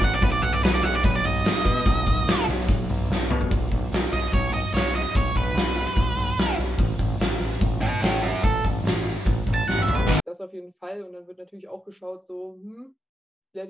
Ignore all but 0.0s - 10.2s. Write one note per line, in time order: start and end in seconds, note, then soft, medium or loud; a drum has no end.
0.01 0.20 A1 medium
0.01 0.13 F#5 loud
0.01 kick medium
0.01 open hi-hat medium
0.14 0.24 D5 medium
0.22 0.40 B1 medium
0.22 0.31 B4 loud
0.22 kick loud
0.22 open hi-hat medium
0.32 0.42 D5 medium
0.42 0.61 B1 medium
0.42 0.53 F#5 loud
0.42 open hi-hat medium
0.53 0.63 D5 medium
0.63 0.81 B1 medium
0.63 0.74 B4 loud
0.63 snare loud
0.63 open hi-hat medium
0.74 0.84 D5 loud
0.83 1.01 B1 medium
0.83 0.94 F#5 loud
0.83 open hi-hat medium
0.95 1.04 D5 medium
1.04 1.22 B1 medium
1.04 1.16 B4 medium
1.04 kick loud
1.04 open hi-hat medium
1.16 1.25 D5 medium
1.24 1.42 B1 medium
1.24 2.44 D#5 loud
1.24 open hi-hat medium
1.44 1.63 B1 medium
1.44 snare loud
1.44 open hi-hat medium
1.65 1.83 B2 medium
1.65 kick medium
1.65 open hi-hat medium
1.86 2.04 B1 loud
1.86 kick loud
1.86 open hi-hat medium
2.07 2.25 B1 medium
2.07 kick medium
2.07 open hi-hat medium
2.27 2.45 B1 medium
2.27 snare loud
2.27 open hi-hat medium
2.48 2.66 B1 loud
2.48 open hi-hat medium
2.69 2.86 B1 medium
2.69 kick loud
2.69 open hi-hat medium
2.89 3.07 B1 medium
2.89 open hi-hat medium
3.10 3.28 B1 medium
3.10 snare medium
3.30 3.48 B2 medium
3.30 mid tom loud
3.41 floor tom medium
3.51 3.66 B1 medium
3.51 kick loud
3.51 open hi-hat medium
3.72 3.86 B1 medium
3.72 kick medium
3.72 open hi-hat soft
3.92 4.07 B1 medium
3.92 snare medium
3.92 open hi-hat medium
4.13 4.27 B1 medium
4.13 4.32 D#5 medium
4.13 open hi-hat medium
4.33 4.63 B1 medium
4.33 4.53 C#5 medium
4.33 kick loud
4.33 open hi-hat medium
4.54 4.73 D#5 medium
4.54 open hi-hat medium
4.74 5.04 B1 medium
4.74 4.94 C#5 medium
4.74 snare loud
4.74 open hi-hat medium
4.95 5.15 D#5 medium
4.95 open hi-hat medium
5.15 5.30 B1 medium
5.15 5.36 C#5 medium
5.15 kick loud
5.15 open hi-hat medium
5.36 5.51 B1 medium
5.36 6.56 B4 medium
5.36 kick medium
5.36 open hi-hat medium
5.55 5.85 B1 medium
5.55 snare loud
5.55 open hi-hat medium
5.76 open hi-hat medium
5.96 6.12 B1 medium
5.96 kick loud
5.96 open hi-hat medium
6.16 6.32 B1 medium
6.16 open hi-hat medium
6.38 6.53 B1 medium
6.38 snare loud
6.38 open hi-hat medium
6.58 6.74 B1 medium
6.58 open hi-hat medium
6.78 6.94 A1 medium
6.78 kick loud
6.78 open hi-hat medium
6.99 7.15 A1 medium
6.99 kick medium
6.99 open hi-hat soft
7.20 7.35 A1 medium
7.20 snare loud
7.20 open hi-hat medium
7.40 7.55 A1 medium
7.40 open hi-hat medium
7.61 7.92 A1 medium
7.61 kick loud
7.61 open hi-hat medium
7.81 8.02 F#4 medium
7.81 8.02 B4 medium
7.81 open hi-hat soft
8.02 8.32 A1 medium
8.02 8.22 E4 medium
8.02 8.22 A4 medium
8.02 snare loud
8.02 open hi-hat medium
8.23 8.42 C#4 medium
8.23 8.43 F#4 medium
8.23 open hi-hat medium
8.43 8.59 A1 medium
8.43 8.64 A4 medium
8.43 kick loud
8.43 open hi-hat medium
8.65 8.80 A1 medium
8.65 kick medium
8.65 open hi-hat medium
8.84 9.14 A1 medium
8.84 snare loud
8.84 open hi-hat medium
9.06 open hi-hat medium
9.26 9.41 A1 medium
9.26 kick loud
9.26 open hi-hat medium
9.47 9.62 A1 medium
9.47 kick medium
9.47 open hi-hat medium
9.54 9.68 A5 medium
9.68 9.83 A1 medium
9.68 9.82 F#5 medium
9.68 snare medium
9.78 high tom medium
9.82 9.95 E5 medium
9.88 10.04 A1 medium
9.88 mid tom medium
9.95 10.08 B4 medium
9.95 floor tom medium
10.07 10.20 B1 medium
10.07 10.20 B2 medium
10.07 10.20 D#3 medium
10.07 10.20 F#3 loud
10.07 10.20 B3 loud
10.07 10.20 D#4 loud
10.07 10.20 B4 loud
10.07 kick loud
10.07 open hi-hat medium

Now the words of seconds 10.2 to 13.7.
das auf jeden Fall. Und dann wird natürlich auch geschaut, so, hm, vielleicht